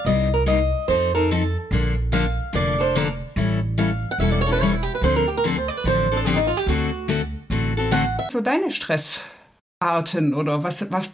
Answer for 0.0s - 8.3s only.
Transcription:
X:1
M:4/4
L:1/16
Q:"Swing" 1/4=145
K:Dphr
V:1 name="Steel-string acoustic guitar"
e2 B2 e4 c2 B2 A2 z2 | z4 f4 d2 c2 B2 z2 | z4 f3 ^f =e d ^c =B c =E G B | c B G B A c d =B c3 A G E F G |
^F4 z8 ^f2 =e2 |]
V:2 name="Steel-string acoustic guitar"
[C,G,B,EG]2 z2 [C,G,B,EG]2 z2 [F,CEA]2 [CEA]2 [F,CEA]2 z2 | [D,F,B,DA]2 z2 [D,F,B,DA]2 z2 [D,F,B,DA]2 [B,DA]2 [D,F,B,DA]2 z2 | [=E,G,^C=EA]2 z2 [E,G,CEA]2 z2 [E,G,CEA]2 [CEA]2 [E,G,CEA]2 z2 | [D,F,CDA]2 z2 [D,F,CDA]2 z2 [D,F,CDA]2 [CDA]2 [D,F,CDA]2 z2 |
[D,A,C^FA]2 z2 [D,A,CFA]2 z2 [D,A,CFA]2 [CFA]2 [D,A,CFA]2 z2 |]
V:3 name="Upright bass" clef=bass
C,,8 F,,8 | B,,,8 F,,,8 | A,,,8 =E,,,8 | D,,8 A,,,8 |
D,,8 A,,,8 |]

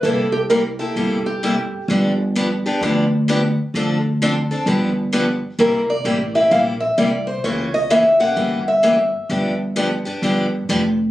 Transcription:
X:1
M:4/4
L:1/8
Q:"Swing" 1/4=130
K:C
V:1 name="Steel-string acoustic guitar"
A G _B A2 G3- | G z6 z | z8 | _B d2 e f e d c |
^c _e =e ^f2 e3- | e z6 z |]
V:2 name="Steel-string acoustic guitar"
[C,G,_B,EG] z [C,G,B,EG] [B,EG] [C,G,B,EG] z [C,G,B,EG] z | [D,F,B,DG] z [D,F,B,DG] [B,DG] [D,F,B,DG] z [D,F,B,DG] z | [D,F,CDA] z [D,F,CDA] [CDA] [D,F,B,DG] z [D,F,B,DG] z | [C,G,_B,EG] z [C,G,B,EG] [B,EG] [C,G,B,EG] z [C,G,B,EG] z |
[^C,E,^A,^CG] z [C,E,A,CG] [A,CG] [C,E,A,CG] z [C,E,A,CG] z | [D,F,B,DG] z [D,F,B,DG] [B,DG] [D,F,B,DG] z [D,F,B,DG] z |]
V:3 name="Upright bass" clef=bass
C,,4 G,,,4 | G,,,4 D,,4 | D,,4 G,,,4 | C,,2 A,,,2 _B,,,2 C,,2 |
^C,,4 G,,,4 | G,,,4 G,,,2 F,,,2 |]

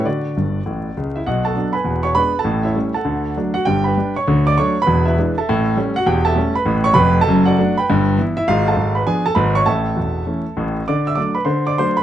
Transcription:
X:1
M:4/4
L:1/16
Q:"Swing" 1/4=200
K:D
V:1 name="Grand piano"
[Fd]12 z2 [Ee]2 | [Ff]2 [Afa]4 [B^gb]4 [cc']2 [Bb]3 [Aa]- | [Aa]2 [Ece]4 [Afa]6 z2 [Ff]2 | [Gg]2 [Bgb]4 [cc']4 [dd']2 [cc']3 [Bb]- |
[Bb]2 [EBe]4 [Aea]6 z2 [Ff]2 | [Gg]2 [Aea]4 [Bb]4 [cc']2 [Bb]3 [Aa]- | [Aa]2 [Fdf]4 [Bgb]6 z2 [Ee]2 | [^E^e]2 [Aea]4 [Bb]2 [^G^g]2 [Aa]2 [Bb]2 [cc']2 |
[Aea]12- [Aea]2 z2 | [dd']2 [ee']2 [dd']2 [Bb]2 [=c=c']2 [dd']2 [cc']2 [Bb]2 |]
V:2 name="Grand piano" clef=bass
D,4 [G,,,G,,]4 [A,,,A,,]4 [C,,C,]4 | [B,,,B,,]4 [F,B,D]4 [E,,,E,,]4 [^G,B,D]4 | [A,,,A,,]4 [G,A,C]4 [D,,D,]4 [F,A,D]4 | [G,,,G,,]4 [G,D]4 [D,,D,]4 [F,A,D]4 |
[E,,,E,,]4 [E,^G,D]4 [A,,,A,,]4 [=G,A,C]4 | [E,,,E,,]4 [G,A,C]4 [A,,,A,,]4 [=F,,,=F,,]4 | [F,,,F,,]4 [F,A,D]4 [G,,,G,,]4 [E,B,E]4 | [^G,,,^G,,]4 [G,,,G,,]4 [^E,B,D]4 [G,,,G,,]4 |
[A,,,A,,]4 [E,,,E,,]4 [E,A,C]4 [A,,,A,,]4 | D,4 [F,A,D]4 D,4 [F,A,D]4 |]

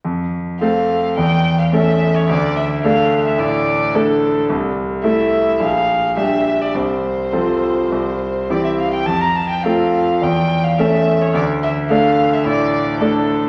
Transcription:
X:1
M:4/4
L:1/16
Q:1/4=107
K:F
V:1 name="Violin"
z4 f4 g3 f e3 ^c | d2 e2 f3 e d4 A4 | z4 e4 f4 e3 d | c12 d e f g |
a b a g f4 g3 f e3 ^c | d2 e2 f3 e d4 A4 |]
V:2 name="Grand piano"
F,,4 [A,CA]4 E,,4 [A,^CA]4 | D,,4 [A,DA]4 A,,4 [A,DA]4 | C,,4 [A,EA]4 B,,,4 [DG]4 | C,,4 [CFA]4 C,,4 [CEG]4 |
F,,4 [CFA]4 E,,4 [A,^CA]4 | D,,4 [A,DA]4 A,,4 [A,DA]4 |]
V:3 name="Cello"
z4 A,4 z4 A,4 | z4 A,4 z4 A,4 | z4 A,4 z4 G,4 | z4 F,4 z4 E,4 |
z4 A,4 z4 A,4 | z4 A,4 z4 A,4 |]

